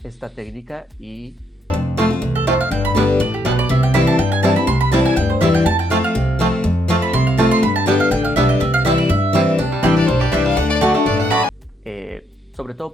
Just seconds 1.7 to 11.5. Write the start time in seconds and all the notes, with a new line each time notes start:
1.72 F1 F2
1.97 F3 A3 C4 F4
2.10 C4 F4
2.22 C2 E2
2.35 A4
2.47 F2 A3 C4 F4 C5
2.61 F5
2.71 G1 G2 G5
2.85 B5
2.95 G1 D3 G3 B3 D4 G4
3.20 A1 A2 D5
3.34 G4
3.45 B1 B2 G3 B3 D4 B4
3.59 D5
3.69 C2 C3 E5
3.83 G5
3.94 E3 G3 C4 E4 B5
4.07 A5
4.18 G2 G5
4.32 G#5
4.43 E3 G3 C4 E4 A5
4.56 C4 E4 B5
4.67 C2 C3 C6
4.81 B5
4.91 E3 G3 C4 E4 A5
5.06 G#5
5.16 D2 G2 G5
5.30 C5
5.41 E2 E3 G3 C4 E4 E5
5.54 G5
5.65 F2 A5
5.79 G5
5.90 F3 A3 C4 F4 F5
6.04 F5
6.15 C2 C3
6.39 F3 A3 C4 F4
6.64 F2
6.88 F3 A3 C4 F4
7.02 B5
7.13 C2 C3 C6
7.27 F5
7.37 F3 A3 C4 F4 A5
7.51 C6
7.62 G2 B5
7.76 A5
7.86 D3 G3 B3 D4 G4 G5
8.00 F5
8.11 A1 D3 G5
8.24 F5
8.36 B1 D3 G3 B3 D4 G4 E5
8.49 D#5
8.60 C2 C3 E5
8.74 F5
8.85 E3 G3 C4 E4 E5
8.98 D5
9.09 G2 E5
9.33 E3 G3 C4 E4
9.58 C2 C3 D4
9.72 G3
9.83 A1 E3 G3 C4 D4 E4 G4 D5 G5
9.96 D4 D5
10.07 B1 G2 G3 C5
10.20 G4 D5
10.32 C2 E3 G3 C4 D4 E4 D5 E5 G5
10.45 G3 F5
10.57 D2 D3 D4 F#5
10.70 D4 D5
10.81 D3 A3 D4 F#4 D5 A5
10.94 A3 D4 F#4
11.06 A1 G2 D4 D5
11.18 D4 F#5
11.30 F#2 A3 D4 F#4 D5 A5 B5
11.43 D4 G#5